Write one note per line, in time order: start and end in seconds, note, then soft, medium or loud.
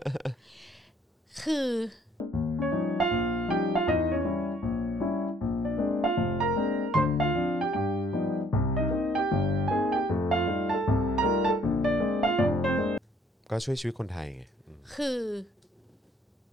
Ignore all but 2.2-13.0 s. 2.33 2.66 D#2 medium
2.59 2.71 C#4 soft
2.59 2.99 C#5 medium
2.72 2.98 F3 soft
2.72 2.98 G3 soft
2.72 2.98 C#4 soft
2.72 2.98 D#4 medium
3.00 3.46 F4 medium
3.00 3.47 F5 medium
3.11 3.43 A#1 medium
3.48 3.74 F3 soft
3.48 3.75 G3 soft
3.48 3.75 C#4 soft
3.48 3.74 D#4 medium
3.48 3.73 G4 medium
3.48 3.72 G5 medium
3.75 3.87 F4 medium
3.75 3.88 F5 medium
3.87 4.20 E2 medium
3.87 4.20 E3 medium
3.87 4.11 D#4 medium
3.87 4.13 D#5 medium
4.12 4.23 C#4 soft
4.12 5.22 C#5 medium
4.25 4.51 G3 soft
4.25 4.51 C#4 soft
4.25 4.51 E4 soft
4.62 4.95 A#1 medium
5.00 5.27 G3 soft
5.00 5.27 C#4 soft
5.00 5.27 E4 medium
5.41 5.74 A#1 medium
5.65 5.77 D4 soft
5.65 6.04 D5 medium
5.78 6.04 G#3 soft
5.78 6.04 A#3 soft
5.78 6.05 C4 soft
5.78 6.05 D4 medium
6.04 6.40 F4 medium
6.04 6.43 F5 medium
6.17 6.51 F1 medium
6.40 6.91 A#4 medium
6.40 6.95 A#5 medium
6.56 6.82 G#3 soft
6.56 6.83 A#3 soft
6.56 6.83 C4 soft
6.56 6.83 D4 medium
6.94 7.29 D2 medium
6.94 7.28 D3 medium
6.94 7.02 C5 medium
6.94 7.00 C6 medium
7.20 7.57 F4 medium
7.20 7.56 F5 medium
7.35 7.61 F3 soft
7.35 7.62 C4 soft
7.35 7.61 D4 medium
7.61 7.74 G4 medium
7.61 7.72 G5 medium
7.73 8.08 G2 soft
7.73 8.36 G4 medium
7.73 8.34 G5 medium
8.13 8.40 F3 soft
8.13 8.40 G3 soft
8.13 8.40 B3 soft
8.13 8.40 D#4 medium
8.53 8.86 C2 medium
8.53 8.86 C3 medium
8.77 8.90 D#4 medium
8.77 9.17 D#5 medium
8.91 9.18 A#3 soft
8.91 9.18 C4 soft
8.91 9.18 D#4 medium
9.15 9.66 G4 medium
9.15 9.70 G5 medium
9.31 9.65 G1 medium
9.31 9.65 G2 medium
9.68 9.97 A#3 soft
9.68 9.97 C4 soft
9.68 9.97 D#4 medium
9.68 9.94 G#4 medium
9.68 9.95 G#5 medium
9.92 10.08 G4 medium
9.92 10.06 G5 medium
10.09 10.42 F2 medium
10.09 10.43 A3 medium
10.31 10.46 F4 medium
10.31 10.72 F5 medium
10.47 10.73 G3 soft
10.47 10.74 A3 soft
10.47 10.74 D#4 soft
10.47 10.74 F4 medium
10.69 11.24 A5 medium
10.74 11.21 A4 medium
10.88 11.20 C2 medium
10.88 11.20 C3 medium
11.18 11.44 A#5 medium
11.22 11.50 G3 medium
11.22 11.50 A3 soft
11.22 11.50 D#4 soft
11.22 11.51 F4 medium
11.22 11.46 A#4 medium
11.45 11.50 A5 medium
11.49 11.54 A4 medium
11.63 11.96 A#1 medium
11.63 11.96 D3 medium
11.84 11.99 D4 medium
11.84 12.22 D5 loud
12.00 12.27 G#3 soft
12.00 12.27 A#3 soft
12.00 12.27 C4 soft
12.00 12.27 D4 medium
12.23 12.37 F5 medium
12.27 12.39 F4 medium
12.38 12.72 F1 medium
12.38 12.72 F2 medium
12.38 12.44 D5 medium
12.43 12.48 D4 medium
12.64 12.98 C5 medium
12.68 12.77 C4 medium
12.77 12.98 G#3 soft
12.77 12.98 A#3 soft
12.77 12.98 C4 soft
12.77 12.98 D4 soft